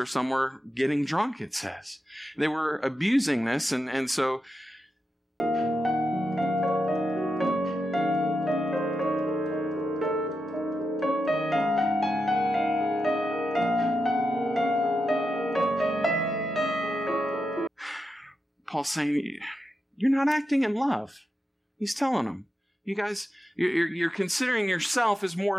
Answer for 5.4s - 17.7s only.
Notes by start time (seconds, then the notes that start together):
Already playing: D#2 F5
5.60 A#2
5.85 D#3 F#5
6.12 F#3
6.38 C#4 F5
6.63 A#4 C#5
6.88 D#4 D#5
7.16 F#4
7.40 F#1 F#2 C#5
7.68 C#3
7.94 D#3 F5
8.22 A3
8.47 C#4 D#5
8.73 A4 C5
8.99 D#4 C#5
9.27 A4
9.51 D#4
9.77 A4
10.01 D#4 A4
10.28 A4
10.53 D#4
10.79 A4
11.02 C#4 C#5
11.27 D#3 D#5
11.52 C#2 F5
11.78 G#2 F#5
12.02 C#3 G#5
12.28 A#3 F#5
12.54 D#4 F5
12.80 G#4
13.05 C#4 D#5
13.31 A#4
13.55 A#1 F5
13.81 F2
14.06 C#3 F#5
14.32 A#3
14.56 C#4 F5
14.83 G#4
15.08 C#4 D#5
15.34 A#4
15.55 F#1 C#5
15.80 C#2 D#5
16.04 E3 E5
16.32 A3
16.56 C#4 D#5
16.83 G#4
17.07 E4 C#5
17.33 A4
17.57 E4